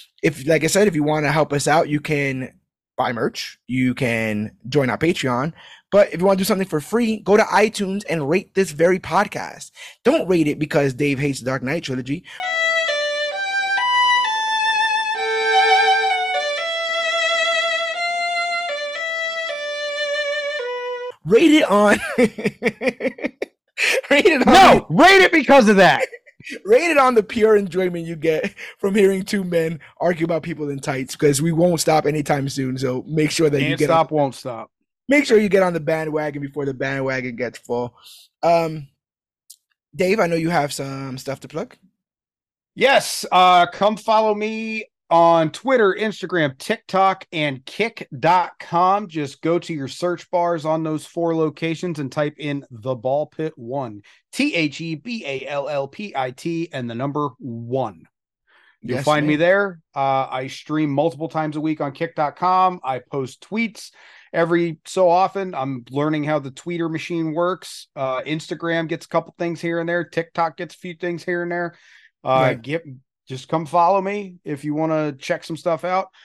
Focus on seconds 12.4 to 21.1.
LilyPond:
\new Staff \with { instrumentName = "Violin" } { \time 6/8 \key e \minor \tempo 4. = 43 e''8 d''8 g''8 b''8 a''4 | <a' g''>4 fis''16 d''16 e''4. | f''8. d''16 e''8 d''4 b'8 | }